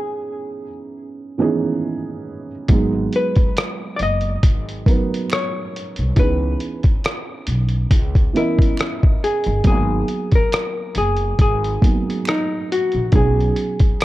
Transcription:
0.00 0.63 E3 medium
0.00 0.64 B3 medium
0.00 0.64 C#4 medium
0.00 0.65 D#4 medium
0.00 0.69 G#4 medium
0.00 2.23 G#4 medium
1.38 1.46 D#3 medium
1.38 2.47 B3 medium
1.38 2.47 C#4 medium
1.38 2.48 D#4 medium
1.38 2.48 G#4 loud
1.44 2.50 E3 medium
2.68 3.06 G#1 loud
2.68 4.11 F#3 medium
2.68 4.11 G#3 medium
2.68 4.12 B3 medium
2.68 4.12 D#4 medium
2.68 4.13 G#4 medium
2.68 kick loud
2.68 closed hi-hat medium
3.13 3.97 B4 loud
3.13 closed hi-hat medium
3.36 kick medium
3.36 closed hi-hat soft
3.57 finger snap medium
3.57 cross-stick loud
3.57 closed hi-hat medium
3.96 4.37 F#1 medium
3.96 4.01 D5 medium
3.96 closed hi-hat medium
4.03 5.32 D#5 loud
4.21 closed hi-hat soft
4.43 4.80 G#1 medium
4.43 kick medium
4.43 closed hi-hat medium
4.69 closed hi-hat soft
4.86 5.94 F#3 medium
4.86 5.95 B3 medium
4.86 5.96 D#4 medium
4.86 5.95 A#4 medium
4.86 5.96 B4 medium
4.86 kick loud
4.86 closed hi-hat medium
5.14 closed hi-hat soft
5.30 6.21 C#5 medium
5.30 finger snap medium
5.30 cross-stick loud
5.30 closed hi-hat medium
5.76 closed hi-hat medium
5.96 6.14 C2 medium
5.96 closed hi-hat soft
6.16 6.54 C#2 loud
6.16 7.59 E3 medium
6.16 7.59 B3 medium
6.16 7.60 C#4 medium
6.16 7.60 D#4 medium
6.16 7.61 G#4 medium
6.16 7.45 B4 medium
6.16 kick loud
6.16 closed hi-hat medium
6.60 closed hi-hat medium
6.83 kick medium
6.83 closed hi-hat soft
7.04 finger snap medium
7.04 cross-stick loud
7.04 closed hi-hat medium
7.47 7.84 B1 medium
7.47 closed hi-hat medium
7.69 closed hi-hat soft
7.91 8.28 C#2 loud
7.91 kick medium
7.91 closed hi-hat medium
8.15 kick loud
8.15 closed hi-hat soft
8.33 9.42 E3 medium
8.33 9.42 B3 medium
8.33 9.43 C#4 medium
8.33 9.25 E4 medium
8.33 9.44 A#4 medium
8.33 9.43 D#5 medium
8.33 closed hi-hat medium
8.59 kick loud
8.59 closed hi-hat soft
8.77 finger snap medium
8.77 cross-stick loud
8.77 closed hi-hat medium
9.03 kick loud
9.24 9.66 G#4 medium
9.24 closed hi-hat medium
9.44 9.62 G1 loud
9.44 closed hi-hat soft
9.64 10.02 G#1 loud
9.64 11.06 F#3 medium
9.64 11.07 A#3 medium
9.64 11.07 B3 medium
9.64 11.08 D#4 medium
9.64 10.35 G#4 loud
9.64 11.08 G#4 medium
9.64 kick loud
9.64 closed hi-hat medium
10.08 closed hi-hat medium
10.32 10.97 A#4 loud
10.32 kick medium
10.32 closed hi-hat soft
10.52 finger snap medium
10.52 cross-stick loud
10.52 closed hi-hat medium
10.95 11.32 F#1 loud
10.95 11.40 G#4 medium
10.95 closed hi-hat medium
11.17 closed hi-hat soft
11.39 11.76 G#1 loud
11.39 12.30 G#4 loud
11.39 kick medium
11.39 closed hi-hat medium
11.64 closed hi-hat soft
11.81 12.90 F#3 medium
11.81 12.90 A#3 medium
11.81 12.91 B3 medium
11.81 12.91 D#4 medium
11.81 12.92 G#4 medium
11.81 kick loud
11.81 closed hi-hat medium
12.10 closed hi-hat soft
12.25 12.72 D#4 medium
12.25 finger snap medium
12.25 cross-stick loud
12.25 closed hi-hat medium
12.72 13.15 F#4 medium
12.72 closed hi-hat medium
12.92 13.10 A#1 medium
12.92 closed hi-hat soft
13.12 13.50 B1 loud
13.12 14.04 F#3 medium
13.12 14.04 B3 medium
13.12 14.04 C#4 medium
13.12 14.04 D#4 medium
13.12 14.04 G#4 medium
13.12 kick loud
13.12 closed hi-hat medium
13.40 closed hi-hat soft
13.56 closed hi-hat medium
13.79 kick medium
13.79 closed hi-hat soft
14.01 finger snap medium
14.01 closed hi-hat medium

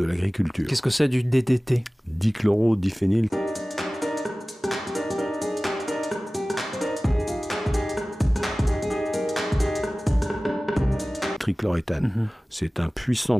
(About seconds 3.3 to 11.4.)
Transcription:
3.32 4.00 D4 medium
3.32 4.00 D#4 medium
3.32 3.48 G4 loud
3.32 4.00 A#4 medium
3.32 cabasa soft
3.47 cabasa soft
3.55 3.71 D#4 medium
3.55 closed hi-hat loud
3.55 cabasa medium
3.71 closed hi-hat medium
3.71 cabasa soft
3.79 3.99 G4 medium
3.79 clap loud
3.79 cabasa soft
3.94 cabasa soft
4.02 4.18 D4 medium
4.02 4.18 D#4 medium
4.02 4.18 A#4 loud
4.02 closed hi-hat loud
4.02 cabasa medium
4.17 closed hi-hat medium
4.17 cabasa soft
4.25 cross-stick medium
4.25 cabasa soft
4.41 cabasa soft
4.49 closed hi-hat loud
4.49 cabasa medium
4.64 4.73 G4 medium
4.64 cross-stick medium
4.64 closed hi-hat medium
4.64 cabasa soft
4.72 clap loud
4.72 cabasa soft
4.87 4.96 G4 medium
4.87 closed hi-hat medium
4.87 cabasa soft
4.95 5.06 D4 medium
4.95 5.06 D#4 medium
4.95 5.06 A#4 medium
4.95 closed hi-hat medium
4.95 cabasa medium
5.10 5.27 G4 medium
5.10 closed hi-hat medium
5.10 cabasa soft
5.18 5.86 D4 medium
5.18 5.86 D#4 medium
5.18 5.86 A#4 medium
5.18 cabasa soft
5.34 cabasa soft
5.41 5.57 G#4 medium
5.41 closed hi-hat loud
5.41 cabasa medium
5.57 closed hi-hat medium
5.57 cabasa soft
5.65 5.80 G4 medium
5.65 clap loud
5.65 cabasa soft
5.80 closed hi-hat soft
5.80 cabasa soft
5.88 6.04 D4 medium
5.88 6.04 D#4 medium
5.88 6.04 A#4 loud
5.88 closed hi-hat loud
5.88 cabasa medium
6.03 closed hi-hat medium
6.03 cabasa soft
6.11 cross-stick medium
6.11 cabasa soft
6.27 cabasa soft
6.34 6.54 G4 medium
6.34 closed hi-hat loud
6.34 cabasa medium
6.50 cross-stick medium
6.50 closed hi-hat medium
6.50 cabasa soft
6.58 clap loud
6.58 cabasa soft
6.73 6.90 C5 medium
6.73 closed hi-hat soft
6.73 cabasa soft
6.81 6.92 D4 medium
6.81 6.92 D#4 medium
6.81 6.92 A#4 medium
6.81 closed hi-hat loud
6.81 cabasa medium
6.96 closed hi-hat medium
6.96 cabasa soft
7.04 7.72 D#4 medium
7.04 7.72 G4 medium
7.04 7.72 G#4 medium
7.04 7.20 G#4 loud
7.04 kick loud
7.04 cabasa soft
7.20 cabasa soft
7.28 7.43 F4 medium
7.28 closed hi-hat loud
7.28 cabasa medium
7.43 closed hi-hat medium
7.43 cabasa soft
7.51 7.71 G#4 medium
7.51 clap loud
7.51 cabasa soft
7.66 kick medium
7.66 cabasa soft
7.74 7.90 D#4 medium
7.74 7.90 G4 medium
7.74 7.90 G#4 loud
7.74 closed hi-hat medium
7.74 cabasa medium
7.89 closed hi-hat medium
7.89 cabasa soft
7.97 cross-stick medium
7.97 cabasa soft
8.13 cabasa soft
8.21 kick loud
8.21 closed hi-hat loud
8.21 cabasa medium
8.36 8.45 G#4 medium
8.36 cross-stick medium
8.36 closed hi-hat medium
8.36 cabasa soft
8.44 clap loud
8.44 cabasa soft
8.59 8.68 G#4 medium
8.59 kick loud
8.59 closed hi-hat soft
8.59 cabasa soft
8.67 8.78 D#4 medium
8.67 8.78 G4 medium
8.67 8.78 G#4 medium
8.67 closed hi-hat medium
8.67 cabasa medium
8.82 8.99 G#4 loud
8.82 closed hi-hat medium
8.82 cabasa soft
8.90 9.58 D#4 medium
8.90 9.58 G4 medium
8.90 9.58 G#4 medium
8.90 cabasa soft
9.06 cabasa soft
9.14 9.29 A#4 medium
9.14 closed hi-hat loud
9.14 cabasa medium
9.29 closed hi-hat medium
9.29 cabasa soft
9.37 9.53 G#4 medium
9.37 clap loud
9.37 cabasa soft
9.52 kick medium
9.52 closed hi-hat soft
9.52 cabasa soft
9.60 9.76 D#4 medium
9.60 9.76 G4 medium
9.60 9.76 G#4 loud
9.60 closed hi-hat medium
9.60 cabasa medium
9.75 closed hi-hat medium
9.75 cabasa soft
9.83 cross-stick medium
9.83 cabasa soft
9.99 cabasa soft
10.07 10.27 D4 medium
10.07 kick loud
10.07 closed hi-hat loud
10.07 cabasa medium
10.22 cross-stick medium
10.22 closed hi-hat medium
10.22 cabasa soft
10.30 cross-stick medium
10.45 10.62 D4 loud
10.45 cross-stick medium
10.68 cross-stick medium
10.76 10.87 C2 loud
10.76 11.37 D4 medium
10.76 11.37 D#4 medium
10.76 10.92 G4 loud
10.76 11.37 A#4 medium
10.76 kick loud
10.76 cabasa soft
10.92 cabasa soft
11.00 11.16 D#4 medium
11.00 closed hi-hat loud
11.00 cabasa medium
11.15 closed hi-hat medium
11.15 cabasa soft
11.23 11.37 G4 loud
11.23 clap loud
11.23 cabasa soft

